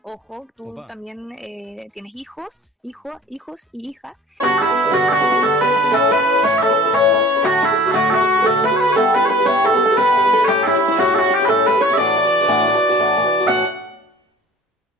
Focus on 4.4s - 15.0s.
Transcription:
4.42 bouzouki G2 D3 B3 D4, fiddle F#4, five-string banjo F#4, bagpipes F#4
4.58 bouzouki G2, five-string banjo E4, fiddle E4, bagpipes A4
4.62 bouzouki D3 B3 D4, bagpipes E4
4.69 bouzouki D3 B3 D4
4.84 bouzouki D3 B3 D4
4.91 bouzouki G2 D3 B3, fiddle F#4, five-string banjo F#4, bagpipes F#4
4.95 bouzouki D4
5.08 bouzouki G2 D3, fiddle F#4, five-string banjo F#4, bagpipes A4
5.13 bouzouki B3 D4, bagpipes F#4
5.20 bouzouki D3 B3 D4, five-string banjo F#4
5.32 five-string banjo F#4
5.36 bouzouki D3 B3 D4
5.41 bouzouki G2 D3, fiddle A4, five-string banjo A4, bagpipes A4
5.45 bouzouki B3 D4
5.60 bouzouki G2 D3 B3 D4, fiddle B4, bagpipes B4, five-string banjo B4
5.69 bouzouki D3 B3 D4
5.76 five-string banjo B4
5.83 bouzouki D3 B3 D4
5.91 bouzouki A2 E3 C#4 E4, five-string banjo A4, fiddle A4, bagpipes A4
6.10 bouzouki A2 E3 C#4 E4, fiddle B4, five-string banjo B4, bagpipes B4
6.18 bouzouki E3 C#4 E4
6.35 bouzouki E3 C#4 E4
6.42 bouzouki A2 E3 C#4 E4, fiddle C#5, bagpipes C#5, five-string banjo C#5
6.58 fiddle A4, five-string banjo A4, bagpipes E5
6.62 bouzouki A2 E3 C#4 E4, bagpipes A4
6.69 bouzouki E3 C#4 E4, fiddle A4
6.81 fiddle A4
6.86 bouzouki E3 C#4 E4
6.93 bouzouki A2 E3 C#4 E4, fiddle C#5, five-string banjo C#5, bagpipes C#5
7.12 bouzouki A2 E3 C#4 E4
7.19 bouzouki E3 C#4 E4
7.36 bouzouki E3 C#4 E4
7.42 bouzouki A2 D3 A3 F#4, fiddle F#4 G4, five-string banjo F#4, bagpipes F#4
7.62 bouzouki A2 D3 A3 F#4, fiddle E4, five-string banjo E4, bagpipes E4
7.71 bouzouki D3 A3 F#4
7.86 bouzouki D3 A3 F#4
7.91 bouzouki A2 D3, five-string banjo F#4, fiddle F#4, bagpipes A4
7.95 bouzouki A3 F#4, bagpipes F#4
8.10 bouzouki A2 D3, five-string banjo F#4, bagpipes A4
8.14 bouzouki A3 F#4, bagpipes F#4, fiddle F#4
8.21 bouzouki D3 A3 F#4
8.37 bouzouki D3 A3 F#4
8.42 bouzouki A2 D3, five-string banjo A4 B4
8.46 bouzouki A3 F#4, fiddle A4, bagpipes A4
8.62 bouzouki A2 D3 A3 F#4, five-string banjo B4, fiddle B4, bagpipes B4
8.71 bouzouki D3 A3 F#4
8.76 bagpipes B4 C#5
8.81 fiddle B4
8.87 bouzouki D3 A3 F#4
8.93 bouzouki G2 G3, five-string banjo A4, bagpipes A4 C#5, fiddle A4
8.97 bouzouki B3 E4
9.13 bouzouki G2 G3 B3 E4, bagpipes B4, five-string banjo B4, fiddle B4
9.22 bouzouki G3 B3 E4, bagpipes C#5
9.30 bagpipes B4, five-string banjo B4, fiddle B4
9.37 bouzouki G3 B3 E4
9.45 bouzouki G2 G3 B3 E4, five-string banjo C#5, bagpipes C#5, fiddle C#5
9.64 bouzouki G2 G3 B3 E4, fiddle A4, five-string banjo A4, bagpipes A4
9.73 bouzouki G3 B3 E4
9.77 five-string banjo A4
9.86 bouzouki E4, five-string banjo A4
9.91 bouzouki G3 B3
9.97 bouzouki G2 G3 B3 E4, bagpipes B4, five-string banjo B4, fiddle B4
10.16 bouzouki G2 G3 B3 E4
10.23 bouzouki G3 B3 E4
10.33 five-string banjo A4
10.38 bouzouki G3 B3 E4
10.43 fiddle A4, bagpipes C#5
10.47 bouzouki A2 G3 C#4 E4, fiddle G4, bagpipes G4, five-string banjo G4
10.63 bouzouki A2 G3, fiddle E4, five-string banjo E4, bagpipes E4 A4
10.67 bouzouki C#4 E4
10.74 bouzouki G3 C#4 E4, bagpipes E4
10.86 fiddle E4, five-string banjo E4, bagpipes E4
10.91 bouzouki G3 C#4 E4
10.96 bouzouki A2 G3 C#4 E4, fiddle F#4, five-string banjo F#4, bagpipes F#4
11.14 bouzouki A2 G3 C#4 E4, five-string banjo F#4, fiddle F#4, bagpipes A4
11.18 bagpipes F#4
11.24 bouzouki G3 C#4 E4
11.30 five-string banjo G4, fiddle G4
11.34 bagpipes G4
11.40 bouzouki G3 C#4 E4
11.45 bouzouki A2 G3 C#4, fiddle A4, five-string banjo A4, bagpipes A4 B4
11.49 bouzouki E4
11.66 bouzouki A2 G3 C#4 E4, bagpipes B4, five-string banjo B4
11.74 bouzouki G3 C#4 E4
11.81 five-string banjo C#5, fiddle C#5, bagpipes C#5
11.90 bouzouki G3 C#4 E4, bagpipes E5
11.97 bouzouki A2 E3 D4 F#4, fiddle D5, five-string banjo D5, bagpipes D5
12.16 bouzouki A2 E3 D4 F#4
12.24 bouzouki E3 D4 F#4
12.40 bouzouki E3 D4 F#4
12.48 bouzouki A2 E3 D4 F#4
12.67 bouzouki A2 E3 D4 F#4
12.74 bouzouki E3 D4 F#4
12.89 bouzouki E3 D4 F#4
12.99 bouzouki A2 E3 D4 F#4
13.17 bouzouki A2 E3 D4 F#4
13.24 bouzouki E3 D4 F#4
13.40 bouzouki E3 D4 F#4
13.46 bouzouki A2 E3 D4 F#4, bagpipes F#5, five-string banjo F#5, fiddle F#5

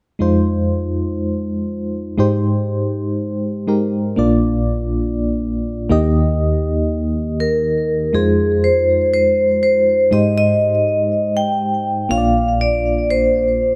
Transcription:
0.19 fm electric piano F2 G#3 D#4 F4 C5
2.18 fm electric piano G#2 G#3 D#4 G4 C5
3.67 fm electric piano G#3 D#4 G4 A#4
4.16 fm electric piano A#1 A#2 A#3 D4 F4 D5
5.89 fm electric piano D#2 D#3 A#3 D#4 G4 D#5
7.40 vibraphone A#4
8.13 fm electric piano F2 G#3 D#4 F4 C5, vibraphone G#4
8.64 vibraphone C5
9.14 vibraphone C5
9.63 vibraphone C5
10.11 fm electric piano G#2 G#3 D#4 G4 C5, vibraphone D#5
10.38 vibraphone D#5
11.37 vibraphone G5
12.09 fm electric piano A#1 A#2 A#3 D4 F4 C#5, vibraphone F5
12.18 fm electric piano D5
12.61 vibraphone D5
13.10 vibraphone C5

